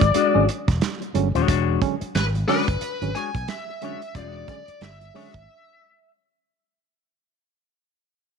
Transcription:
0.00 0.13 G#1 loud
0.00 0.46 D5 loud
0.00 muted clean electric guitar stroke medium
0.00 kick loud
0.00 closed hi-hat medium
0.14 0.46 G#3 medium
0.14 0.46 D4 medium
0.14 0.47 F#4 loud
0.14 muted fretless electric bass stroke soft
0.14 closed hi-hat loud
0.34 0.46 G#1 medium
0.34 0.43 D3 medium
0.34 0.43 F#3 medium
0.34 0.44 G#3 medium
0.34 0.44 C#4 medium
0.49 muted clean electric guitar stroke medium
0.49 closed hi-hat medium
0.68 0.79 E1 loud
0.68 muted clean electric guitar stroke medium
0.68 kick loud
0.68 snare soft
0.68 closed hi-hat medium
0.81 0.90 G#3 soft
0.81 0.90 C#4 soft
0.81 muted clean electric guitar stroke soft
0.81 snare loud
0.81 closed hi-hat medium
1.01 muted clean electric guitar stroke soft
1.01 closed hi-hat soft
1.15 1.32 G1 medium
1.15 1.28 D3 medium
1.15 1.28 F#3 medium
1.15 1.28 G#3 medium
1.15 1.28 C#4 medium
1.15 closed hi-hat medium
1.35 1.46 D#1 loud
1.35 1.46 G#3 medium
1.35 1.47 D4 medium
1.35 1.47 F#4 medium
1.35 1.48 C#5 loud
1.35 closed hi-hat medium
1.47 1.76 E1 loud
1.47 1.79 G#3 medium
1.47 1.79 D4 loud
1.47 1.80 F#4 medium
1.47 1.80 C#5 loud
1.47 kick loud
1.47 closed hi-hat loud
1.68 1.74 G#3 soft
1.68 1.74 C#4 soft
1.82 1.95 D3 medium
1.82 1.95 F#3 medium
1.82 1.95 G#3 medium
1.82 1.95 C#4 medium
1.82 kick loud
1.82 closed hi-hat medium
2.01 muted clean electric guitar stroke soft
2.01 muted fretless electric bass stroke medium
2.01 closed hi-hat medium
2.15 2.43 G#1 loud
2.15 2.23 G#3 soft
2.15 2.23 C#4 soft
2.15 2.25 B4 medium
2.15 snare medium
2.15 closed hi-hat medium
2.35 muted clean electric guitar stroke medium
2.35 closed hi-hat soft
2.47 2.61 D3 medium
2.47 2.61 F#3 medium
2.47 2.66 G#3 loud
2.47 2.61 G#3 medium
2.47 2.62 C#4 medium
2.47 2.67 D4 loud
2.47 2.67 F#4 loud
2.47 3.17 B4 loud
2.47 2.67 D5 loud
2.47 open hi-hat medium
2.68 2.79 G1 medium
2.68 muted clean electric guitar stroke medium
2.68 kick loud
2.68 closed hi-hat medium
2.81 muted fretless electric bass stroke medium
2.81 muted clean electric guitar stroke soft
2.81 closed hi-hat medium
3.02 3.13 G#1 medium
3.02 3.10 D3 medium
3.02 3.10 F#3 medium
3.02 3.10 G#3 medium
3.02 3.11 C#4 medium
3.02 closed hi-hat soft
3.15 3.29 G#3 medium
3.15 3.30 D4 medium
3.15 3.30 F#4 medium
3.15 3.30 C#5 medium
3.15 3.49 G#5 loud
3.15 closed hi-hat medium
3.35 3.46 B1 medium
3.35 muted clean electric guitar stroke soft
3.35 kick loud
3.35 closed hi-hat medium
3.48 3.56 G#3 soft
3.48 3.56 C#4 soft
3.48 4.16 E5 loud
3.48 snare loud
3.48 closed hi-hat medium
3.69 muted clean electric guitar stroke medium
3.82 3.94 D3 medium
3.82 3.95 F#3 medium
3.82 3.95 G#3 medium
3.82 4.00 G#3 medium
3.82 3.95 C#4 medium
3.82 4.01 D4 medium
3.82 4.01 F#4 medium
3.82 4.01 C#5 medium
3.82 closed hi-hat medium
4.02 closed hi-hat medium
4.15 4.43 E1 loud
4.15 4.28 G3 medium
4.15 4.29 C#4 medium
4.15 4.29 F4 loud
4.15 4.46 D5 medium
4.15 kick loud
4.15 closed hi-hat loud
4.28 4.46 G#3 medium
4.28 4.46 D4 medium
4.28 4.47 F#4 loud
4.36 4.40 G#3 soft
4.36 4.40 C#4 soft
4.48 4.61 D3 medium
4.48 4.61 F#3 medium
4.48 4.61 G#3 medium
4.48 4.61 C#4 medium
4.48 4.83 D5 loud
4.48 kick loud
4.48 closed hi-hat medium
4.68 muted fretless electric bass stroke medium
4.68 muted clean electric guitar stroke soft
4.68 closed hi-hat medium
4.81 5.09 G1 medium
4.81 4.89 G#3 soft
4.81 4.89 C#4 soft
4.81 6.11 E5 medium
4.81 snare medium
4.81 closed hi-hat medium
5.01 muted clean electric guitar stroke soft
5.01 closed hi-hat soft
5.14 5.28 D3 medium
5.14 5.28 F#3 medium
5.14 5.33 G#3 medium
5.14 5.28 G#3 medium
5.14 5.28 C#4 medium
5.14 5.33 D4 medium
5.14 5.33 F#4 medium
5.14 5.34 C#5 medium
5.14 open hi-hat medium
5.34 5.46 G#1 loud
5.34 kick loud
5.34 closed hi-hat medium

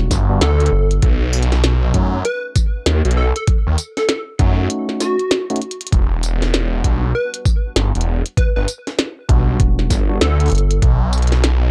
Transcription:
0.00 0.25 G3 medium
0.00 0.25 B3 medium
0.00 0.25 D4 medium
0.00 0.25 F#4 loud
0.11 0.39 G1 loud
0.11 kick medium
0.11 snare medium
0.11 closed hi-hat medium
0.11 tambourine medium
0.29 0.38 G3 medium
0.29 0.38 B3 medium
0.29 0.38 D4 medium
0.29 0.38 F#4 loud
0.41 0.70 D2 loud
0.41 1.10 A4 loud
0.41 snare loud
0.41 closed hi-hat medium
0.60 closed hi-hat soft
0.66 closed hi-hat medium
0.72 1.01 G1 loud
0.91 closed hi-hat medium
1.02 1.93 B1 loud
1.02 kick loud
1.02 closed hi-hat medium
1.33 tambourine medium
1.43 closed hi-hat medium
1.52 snare soft
1.52 closed hi-hat soft
1.64 snare loud
1.64 closed hi-hat medium
1.94 2.23 F#2 loud
1.94 2.15 A3 medium
1.94 2.15 C#4 medium
1.94 2.15 D#4 medium
1.94 2.16 F#4 medium
1.94 kick medium
1.94 closed hi-hat medium
2.25 2.42 B4 loud
2.25 closed hi-hat medium
2.56 kick loud
2.56 closed hi-hat medium
2.56 tambourine medium
2.86 3.02 D#2 loud
2.86 snare loud
2.86 closed hi-hat medium
3.05 3.33 B1 loud
3.05 closed hi-hat soft
3.11 closed hi-hat medium
3.17 3.29 A4 medium
3.36 3.44 A4 medium
3.36 closed hi-hat medium
3.47 kick loud
3.47 closed hi-hat medium
3.67 3.76 D#2 loud
3.78 closed hi-hat medium
3.78 tambourine medium
3.97 4.05 A4 medium
3.97 snare soft
3.97 closed hi-hat soft
4.09 4.21 A4 medium
4.09 snare loud
4.09 closed hi-hat medium
4.39 4.68 F#2 loud
4.39 5.15 A3 medium
4.39 5.15 C#4 medium
4.39 5.15 D#4 medium
4.39 5.15 F#4 loud
4.39 kick loud
4.39 closed hi-hat medium
4.70 closed hi-hat medium
4.89 snare soft
5.00 5.88 F#4 loud
5.00 snare medium
5.00 closed hi-hat medium
5.00 tambourine medium
5.19 closed hi-hat soft
5.31 snare loud
5.31 closed hi-hat medium
5.50 5.59 A3 medium
5.50 5.59 C#4 medium
5.50 5.59 D#4 medium
5.50 5.59 F#4 loud
5.50 closed hi-hat medium
5.56 closed hi-hat medium
5.62 closed hi-hat medium
5.71 closed hi-hat medium
5.81 closed hi-hat medium
5.87 closed hi-hat medium
5.92 6.82 E1 loud
5.92 kick loud
5.92 closed hi-hat medium
6.23 closed hi-hat medium
6.23 tambourine medium
6.42 snare soft
6.42 closed hi-hat soft
6.54 snare loud
6.54 closed hi-hat medium
6.84 7.13 B1 medium
6.84 7.05 G3 medium
6.84 7.05 B3 medium
6.84 7.05 D4 medium
6.84 7.05 F#4 medium
6.84 kick medium
6.84 closed hi-hat medium
7.15 7.32 B4 loud
7.34 closed hi-hat medium
7.45 kick loud
7.45 tambourine medium
7.76 7.92 G1 loud
7.76 snare loud
7.76 closed hi-hat medium
7.95 8.23 E1 loud
7.95 closed hi-hat medium
8.01 closed hi-hat medium
8.26 closed hi-hat medium
8.37 8.49 B4 medium
8.37 kick loud
8.37 closed hi-hat medium
8.56 8.66 G1 loud
8.56 8.64 B4 medium
8.68 closed hi-hat medium
8.68 tambourine medium
8.87 snare soft
8.87 closed hi-hat soft
8.99 snare loud
8.99 closed hi-hat medium
9.29 9.58 B1 medium
9.29 10.05 G3 medium
9.29 10.05 B3 medium
9.29 10.05 D4 medium
9.29 10.05 F#4 loud
9.29 kick loud
9.29 closed hi-hat medium
9.60 9.88 E1 medium
9.60 kick loud
9.60 closed hi-hat medium
9.79 snare soft
9.90 10.19 G1 loud
9.90 kick medium
9.90 snare medium
9.90 closed hi-hat medium
9.90 tambourine medium
10.09 10.18 G3 medium
10.09 10.18 B3 medium
10.09 10.18 D4 medium
10.09 10.18 F#4 loud
10.21 10.50 D2 loud
10.21 10.90 A4 loud
10.21 snare loud
10.21 closed hi-hat medium
10.40 closed hi-hat soft
10.46 closed hi-hat soft
10.48 closed hi-hat soft
10.50 closed hi-hat soft
10.52 10.80 G1 loud
10.52 closed hi-hat soft
10.55 closed hi-hat medium
10.58 closed hi-hat medium
10.71 closed hi-hat medium
10.82 11.70 B1 loud
10.82 kick loud
10.82 closed hi-hat medium
11.13 closed hi-hat soft
11.13 tambourine medium
11.18 closed hi-hat soft
11.22 closed hi-hat soft
11.27 closed hi-hat medium
11.32 snare soft
11.32 closed hi-hat soft
11.44 snare loud
11.44 closed hi-hat medium

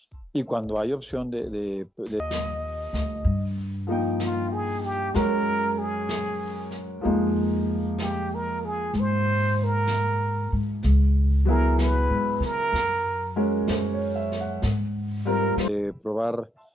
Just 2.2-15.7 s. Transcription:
2.20 2.89 D#2 medium
2.20 3.23 F3 soft
2.20 3.24 A#3 soft
2.20 3.25 D#4 soft
2.20 3.26 G4 medium
2.20 3.54 D#5 medium
2.31 brush sweep soft
2.31 snare soft
2.31 hi-hat pedal medium
2.93 3.22 D2 medium
2.93 snare soft
3.24 5.10 G2 medium
3.24 brush sweep soft
3.87 5.13 F3 soft
3.87 5.14 A#3 soft
3.87 5.15 D#4 soft
3.92 5.16 G5 soft
4.20 4.54 F4 medium
4.20 brush sweep soft
4.20 snare soft
4.20 hi-hat pedal soft
4.53 4.86 G#4 medium
4.84 5.17 G4 medium
5.14 7.00 F#2 medium
5.14 7.04 G#3 soft
5.14 7.04 C#4 soft
5.14 7.04 F#4 soft
5.14 5.80 A#4 medium
5.14 7.05 A#4 medium
5.14 brush sweep soft
5.14 snare soft
5.78 6.73 G#4 medium
6.09 brush sweep soft
6.09 snare soft
6.09 hi-hat pedal medium
6.71 snare soft
7.01 10.81 F3 soft
7.01 10.82 A#3 soft
7.01 10.82 D#4 soft
7.01 brush sweep soft
7.05 8.90 F2 medium
7.05 10.83 G#3 medium
7.98 8.36 G4 medium
7.98 brush sweep soft
7.98 snare soft
7.98 hi-hat pedal soft
8.35 8.66 A#4 medium
8.65 9.01 G#4 medium
8.93 10.48 G#2 medium
8.93 brush sweep soft
8.93 snare soft
8.99 9.65 C5 medium
9.64 10.54 A#4 medium
9.87 brush sweep soft
9.87 snare soft
9.87 hi-hat pedal medium
10.52 10.80 G#2 medium
10.83 12.05 C#2 medium
10.83 brush sweep soft
10.83 snare soft
11.45 12.71 F#3 medium
11.45 12.72 B3 soft
11.45 12.73 E4 soft
11.50 12.74 G#4 medium
11.50 11.83 A#4 medium
11.79 12.43 B4 medium
11.79 brush sweep soft
11.79 snare soft
11.79 hi-hat pedal soft
12.10 12.39 G#2 medium
12.40 12.70 C#3 medium
12.40 snare soft
12.45 13.34 A#4 medium
12.72 13.63 F#2 medium
12.72 brush sweep soft
12.72 snare soft
13.36 14.62 G#3 soft
13.36 14.62 C#4 soft
13.36 14.62 F#4 soft
13.36 14.63 A#4 soft
13.67 14.58 F#2 medium
13.67 14.13 C5 soft
13.67 brush sweep soft
13.67 snare soft
13.67 hi-hat pedal medium
13.93 14.33 C#5 soft
14.15 14.44 E5 soft
14.32 snare soft
14.40 14.73 F#5 soft
14.62 15.53 G#2 medium
14.62 brush sweep soft
14.62 snare soft
15.25 15.68 G3 soft
15.25 15.68 C4 soft
15.25 15.68 F4 soft
15.25 15.68 A#4 medium
15.30 15.62 A#4 medium
15.56 15.68 G2 medium
15.56 brush sweep soft
15.56 snare soft
15.56 hi-hat pedal soft
15.61 15.68 C5 medium

